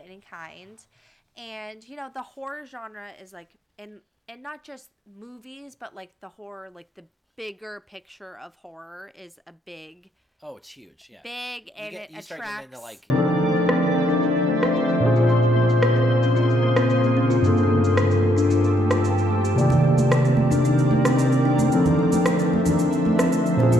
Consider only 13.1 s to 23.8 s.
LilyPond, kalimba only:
\new Staff \with { instrumentName = "Kalimba" } { \time 4/4 \key d \phrygian \tempo 4 = 112 r8 a16 r8 c'16 r16 d'16 e'16 r16 a16 c'16 r8 des'16 f'16 | r8 bes16 r8 c'16 r16 des'16 f'16 r16 bes16 c'16 r8 des'16 f'16 | r8 a16 r8 bes16 r16 d'16 f'16 r16 a16 g'16 r8 a16 g'16 | r8 bes16 r8 c'16 r16 d'16 ees'16 r16 bes16 c'16 r8 d'16 ees'16 |
r8 a16 r8 c'16 r16 d'16 e'16 r16 a16 c'16 r8 des'16 f'16 | }